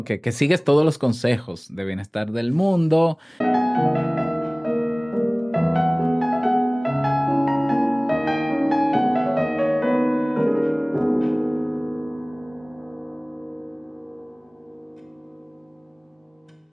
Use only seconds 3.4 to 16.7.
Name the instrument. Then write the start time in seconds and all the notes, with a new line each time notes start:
grand piano
Already playing: B3 G#4
3.44 F#5
3.54 G#5
3.75 C#2 E3 A#3 A#4 F#5
3.85 D#5
3.95 E5
4.17 D#2 E5
4.65 A#3 A#4 D#5
5.13 G3 A#3 A#4
5.54 E2 E5
5.76 F#5
5.99 B3 G#4
6.21 G#5
6.33 E5
6.43 G#3 B3 G#4 F#5
6.85 C#2 E5
7.04 G#5
7.28 C#4 E4
7.48 A#5
7.69 A#3 C#4 E4 G#5
8.09 D#2 D#5
8.27 G5
8.50 C#4 D#4
8.71 G#5
8.93 G#1 G#3 B3 D#4 F#5
9.15 E5
9.26 C#5
9.37 D#2 D#5
9.58 C#5
9.82 B3 D#4 B4
10.36 D#2 G3 C#4 D#4 A#4
10.47 G#4
10.55 A#4
10.94 G#1 D#2 G#3 B3 D#4 G#4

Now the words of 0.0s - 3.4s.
Que, que sigues todos los consejos de bienestar del mundo.